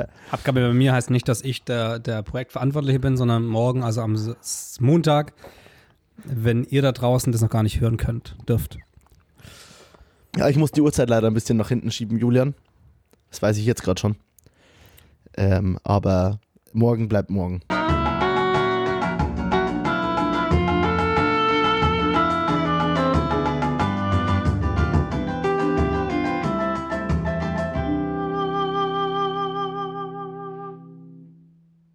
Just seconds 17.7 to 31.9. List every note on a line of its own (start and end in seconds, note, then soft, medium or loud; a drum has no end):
17.70 17.85 A#2 medium
17.70 17.99 F#3 medium
17.70 17.99 C#4 soft
17.70 17.90 D#4 loud
17.70 17.80 A#4 medium
17.70 17.80 C#5 medium
17.70 17.80 F#5 medium
17.70 pandeiro medium
17.70 shaker medium
17.88 18.44 C#2 loud
17.88 18.51 A#2 medium
17.88 18.20 E4 loud
17.88 pandeiro medium
17.88 shaker medium
17.88 surdo loud
18.04 18.32 F#3 medium
18.04 18.33 C#4 medium
18.04 18.33 E4 medium
18.04 18.19 A#4 soft
18.04 18.20 C#5 soft
18.04 18.20 F#5 soft
18.04 pandeiro soft
18.04 tamborim medium
18.04 shaker soft
18.20 18.35 E4 medium
18.20 19.21 F#4 loud
18.20 18.36 A#4 medium
18.20 18.36 C#5 medium
18.20 18.34 F#5 medium
18.20 pandeiro medium
18.20 tamborim medium
18.36 18.48 F#3 medium
18.36 18.48 C#4 medium
18.36 18.48 E4 medium
18.36 18.53 A#4 soft
18.36 18.52 C#5 soft
18.36 18.51 F#5 soft
18.36 pandeiro medium
18.36 tamborim medium
18.36 shaker medium
18.36 surdo soft
18.53 18.96 A#2 medium
18.53 19.16 A#2 medium
18.53 18.82 F#3 medium
18.53 18.82 C#4 medium
18.53 18.85 E4 medium
18.53 18.82 E4 medium
18.53 18.86 A#4 medium
18.53 18.86 C#5 medium
18.53 18.86 F#5 medium
18.53 pandeiro medium
18.53 tamborim medium
18.53 shaker medium
18.53 surdo medium
18.71 pandeiro soft
18.71 shaker soft
18.86 19.17 F#3 medium
18.86 19.18 C#4 medium
18.86 19.01 E4 soft
18.86 19.18 E4 medium
18.86 19.01 A#4 soft
18.86 19.02 C#5 medium
18.86 19.02 F#5 medium
18.86 pandeiro medium
18.86 shaker medium
18.86 surdo soft
19.01 19.16 A#1 medium
19.01 19.12 E4 medium
19.01 19.12 A#4 medium
19.01 19.12 C#5 medium
19.01 19.12 F#5 medium
19.01 pandeiro medium
19.01 tamborim medium
19.01 shaker medium
19.01 surdo soft
19.19 19.75 A#1 medium
19.19 19.82 A#2 medium
19.19 pandeiro medium
19.19 tamborim medium
19.19 shaker medium
19.19 surdo medium
19.37 19.64 F#3 medium
19.37 19.64 C#4 medium
19.37 19.64 E4 medium
19.37 19.51 A#4 soft
19.37 19.52 C#5 soft
19.37 19.51 F#5 soft
19.37 pandeiro soft
19.37 shaker soft
19.51 19.67 E4 medium
19.51 19.67 F#4 medium
19.51 19.67 A#4 medium
19.51 19.67 C#5 medium
19.51 19.66 F#5 medium
19.51 pandeiro medium
19.51 tamborim medium
19.51 surdo soft
19.67 20.12 F3 medium
19.67 20.12 A3 medium
19.67 20.13 D4 medium
19.67 19.84 A#4 soft
19.67 19.83 C#5 soft
19.67 19.83 F#5 medium
19.67 pandeiro medium
19.67 shaker medium
19.84 20.41 B1 loud
19.84 20.48 B2 medium
19.84 20.00 D4 medium
19.84 20.54 E4 loud
19.84 20.00 A4 medium
19.84 20.01 B4 medium
19.84 20.01 F5 medium
19.84 pandeiro medium
19.84 tamborim medium
19.84 shaker medium
19.84 surdo medium
20.02 20.32 A4 soft
20.02 20.32 B4 soft
20.02 pandeiro soft
20.02 shaker soft
20.02 surdo soft
20.17 20.48 F3 medium
20.17 20.49 A3 medium
20.17 20.49 D4 medium
20.17 pandeiro medium
20.17 tamborim medium
20.17 shaker medium
20.32 20.42 D4 medium
20.32 20.43 A4 medium
20.32 20.43 B4 medium
20.32 20.43 F5 medium
20.32 pandeiro medium
20.32 shaker medium
20.50 21.06 F2 loud
20.50 21.14 B2 medium
20.50 20.86 F4 loud
20.50 pandeiro medium
20.50 shaker medium
20.50 surdo loud
20.68 21.12 F3 medium
20.68 21.12 A3 medium
20.68 21.12 D4 medium
20.68 20.82 A4 soft
20.68 20.83 B4 soft
20.68 20.82 F5 medium
20.68 pandeiro soft
20.68 tamborim medium
20.68 shaker soft
20.83 20.98 D4 medium
20.83 20.98 A4 medium
20.83 22.15 A4 loud
20.83 20.98 B4 medium
20.83 20.97 F5 medium
20.83 pandeiro medium
20.83 tamborim medium
20.98 21.15 A4 soft
20.98 21.15 B4 soft
20.98 21.14 F5 medium
20.98 pandeiro medium
20.98 tamborim medium
20.98 shaker medium
20.98 surdo soft
21.16 21.58 B2 loud
21.16 21.79 B2 medium
21.16 21.44 F3 medium
21.16 21.45 A3 medium
21.16 21.46 D4 medium
21.16 21.45 D4 medium
21.16 21.47 A4 medium
21.16 21.48 B4 medium
21.16 21.49 F5 medium
21.16 pandeiro medium
21.16 tamborim medium
21.16 shaker medium
21.16 surdo medium
21.33 pandeiro soft
21.33 shaker soft
21.48 21.80 F3 medium
21.48 21.80 A3 medium
21.48 21.63 D4 medium
21.48 21.81 D4 medium
21.48 21.63 A4 soft
21.48 21.63 B4 soft
21.48 21.64 F5 medium
21.48 pandeiro medium
21.48 surdo soft
21.64 21.83 B1 medium
21.64 21.74 D4 medium
21.64 21.74 A4 medium
21.64 21.74 B4 medium
21.64 21.74 F5 medium
21.64 pandeiro medium
21.64 tamborim medium
21.64 shaker medium
21.64 surdo soft
21.82 22.38 F2 medium
21.82 22.45 B2 medium
21.82 pandeiro medium
21.82 tamborim medium
21.82 shaker medium
21.82 surdo loud
21.98 22.43 F3 medium
21.98 22.43 A3 medium
21.98 22.43 D4 medium
21.98 22.13 A4 soft
21.98 22.14 B4 soft
21.98 22.13 F5 medium
21.98 pandeiro soft
21.98 shaker soft
22.14 22.30 D4 medium
22.14 22.67 E4 loud
22.14 22.30 A4 medium
22.14 22.29 B4 medium
22.14 22.28 F5 medium
22.14 pandeiro medium
22.14 tamborim medium
22.14 shaker medium
22.29 22.47 A4 soft
22.29 22.46 B4 soft
22.29 22.46 F5 soft
22.29 pandeiro medium
22.29 shaker medium
22.47 23.04 E2 medium
22.47 23.10 E3 medium
22.47 22.75 B3 medium
22.47 22.76 D4 medium
22.47 22.63 E4 medium
22.47 22.63 G#4 medium
22.47 22.76 G#4 medium
22.47 22.63 B4 medium
22.47 22.63 D5 medium
22.47 pandeiro medium
22.47 tamborim medium
22.47 shaker medium
22.47 surdo medium
22.64 22.98 D4 medium
22.64 22.94 G#4 soft
22.64 22.94 B4 soft
22.64 22.95 D5 soft
22.64 pandeiro soft
22.64 shaker soft
22.64 surdo soft
22.80 23.25 B3 medium
22.80 23.25 D4 medium
22.80 23.25 G#4 medium
22.80 pandeiro medium
22.80 tamborim medium
22.80 shaker medium
22.95 23.15 C4 medium
22.95 23.05 E4 medium
22.95 23.05 G#4 medium
22.95 23.05 B4 medium
22.95 23.06 D5 medium
22.95 pandeiro medium
22.95 shaker medium
23.13 23.69 D2 loud
23.13 23.76 B2 medium
23.13 23.52 E4 medium
23.13 pandeiro medium
23.13 shaker medium
23.13 surdo loud
23.30 23.58 B3 medium
23.30 23.58 D4 medium
23.30 23.58 G#4 medium
23.30 23.45 G#4 soft
23.30 23.45 B4 soft
23.30 23.45 D5 soft
23.30 pandeiro soft
23.30 tamborim medium
23.30 shaker soft
23.45 23.61 E4 medium
23.45 23.61 G#4 medium
23.45 23.61 B4 medium
23.45 23.60 D5 medium
23.45 pandeiro medium
23.45 tamborim medium
23.61 24.07 F3 medium
23.61 24.07 B3 medium
23.61 24.07 E4 medium
23.61 23.78 G#4 soft
23.61 23.78 B4 soft
23.61 23.77 D5 soft
23.61 pandeiro medium
23.61 tamborim medium
23.61 shaker medium
23.61 surdo soft
23.79 24.21 G2 loud
23.79 24.42 G2 medium
23.79 24.74 D4 medium
23.79 24.10 F4 medium
23.79 24.11 G4 medium
23.79 24.11 B4 medium
23.79 24.12 D5 medium
23.79 pandeiro medium
23.79 tamborim loud
23.79 shaker medium
23.79 surdo medium
23.97 pandeiro soft
23.97 shaker soft
24.11 24.43 F3 medium
24.11 24.43 B3 medium
24.11 24.43 E4 medium
24.11 24.26 F4 medium
24.11 24.26 G4 soft
24.11 24.26 B4 medium
24.11 24.27 D5 medium
24.11 surdo loud
24.11 pandeiro medium
24.11 shaker medium
24.11 surdo soft
24.27 24.42 G2 medium
24.27 24.37 F4 medium
24.27 24.37 G4 medium
24.27 24.37 B4 medium
24.27 24.37 D5 medium
24.27 surdo medium
24.27 pandeiro medium
24.27 shaker medium
24.27 surdo soft
24.45 24.59 G2 medium
24.45 25.08 D3 medium
24.45 pandeiro medium
24.45 shaker medium
24.45 surdo medium
24.61 24.77 G1 medium
24.61 25.06 F3 medium
24.61 25.06 B3 medium
24.61 25.07 E4 medium
24.61 24.76 G4 soft
24.61 24.77 B4 soft
24.61 24.77 D5 medium
24.61 pandeiro soft
24.61 shaker soft
24.61 surdo medium
24.76 24.93 A1 medium
24.76 24.92 F4 medium
24.76 24.93 G4 medium
24.76 24.92 B4 medium
24.76 24.91 D5 medium
24.76 pandeiro medium
24.76 surdo loud
24.92 25.09 B1 medium
24.92 25.09 G4 soft
24.92 25.09 B4 soft
24.92 25.08 D5 soft
24.92 pandeiro medium
24.92 shaker medium
24.92 surdo medium
25.10 25.25 C2 medium
25.10 25.74 C3 medium
25.10 25.55 E3 medium
25.10 25.56 B3 medium
25.10 25.56 D4 medium
25.10 25.26 E4 soft
25.10 25.27 B4 medium
25.10 25.26 C5 medium
25.10 25.26 G5 medium
25.10 pandeiro medium
25.10 shaker medium
25.10 surdo medium
25.27 25.70 C3 medium
25.27 25.42 B4 medium
25.27 25.41 C5 soft
25.27 25.42 G5 medium
25.27 pandeiro soft
25.27 shaker soft
25.27 surdo soft
25.42 26.11 G4 loud
25.42 muted cavaquinho stroke soft
25.42 pandeiro medium
25.42 shaker medium
25.58 26.04 E3 medium
25.58 26.04 B3 medium
25.58 26.04 D4 medium
25.58 25.75 B4 medium
25.58 25.76 C5 medium
25.58 25.74 G5 medium
25.58 pandeiro medium
25.58 shaker medium
25.76 26.39 G2 medium
25.76 26.33 C3 medium
25.76 25.92 E4 soft
25.76 25.92 B4 medium
25.76 25.92 C5 soft
25.76 25.91 G5 medium
25.76 pandeiro medium
25.76 shaker medium
25.76 surdo medium
25.93 26.24 B4 medium
25.93 26.25 C5 medium
25.93 26.23 G5 medium
25.93 pandeiro soft
25.93 shaker soft
26.09 26.37 E3 medium
26.09 26.37 B3 medium
26.09 26.38 D4 medium
26.09 26.45 F4 medium
26.09 pandeiro medium
26.24 26.41 B4 medium
26.24 26.41 C5 medium
26.24 26.40 G5 medium
26.24 pandeiro medium
26.24 shaker medium
26.24 surdo soft
26.41 26.71 C2 medium
26.41 27.05 C3 medium
26.41 26.74 G3 soft
26.41 26.74 A3 medium
26.41 26.74 E4 medium
26.41 27.09 E4 medium
26.41 26.57 G4 soft
26.41 26.58 C5 soft
26.41 26.58 E5 soft
26.41 26.57 A5 medium
26.41 pandeiro medium
26.41 shaker medium
26.41 surdo medium
26.59 26.74 C5 soft
26.59 26.74 E5 soft
26.59 26.74 A5 soft
26.59 pandeiro soft
26.59 shaker soft
26.75 muted cavaquinho stroke soft
26.75 pandeiro medium
26.75 shaker medium
26.75 surdo soft
26.90 27.36 G3 soft
26.90 27.36 A3 medium
26.90 27.36 E4 medium
26.90 27.24 C5 soft
26.90 27.23 E5 medium
26.90 27.23 A5 medium
26.90 pandeiro medium
26.90 shaker medium
26.90 surdo soft
27.09 27.65 E2 medium
27.09 27.70 C3 medium
27.09 pandeiro medium
27.09 shaker medium
27.09 surdo medium
27.25 27.40 C5 soft
27.25 27.40 E5 medium
27.25 27.40 A5 medium
27.25 pandeiro soft
27.25 shaker soft
27.40 27.61 G3 medium
27.40 27.61 A3 soft
27.40 27.61 E4 medium
27.40 27.56 G4 medium
27.40 27.56 C5 medium
27.40 27.56 E5 medium
27.40 27.55 A5 medium
27.40 pandeiro medium
27.40 surdo soft
27.56 27.73 C5 medium
27.56 27.73 E5 medium
27.56 27.72 A5 medium
27.56 pandeiro medium
27.56 shaker medium
27.71 31.21 C3 medium
27.71 31.24 E4 medium
27.75 30.73 C2 medium
27.75 31.27 E3 medium
27.75 30.73 G4 medium
27.75 31.26 B4 medium
27.75 31.25 C5 medium
27.75 31.27 G5 medium
27.75 surdo medium
27.86 31.36 D4 medium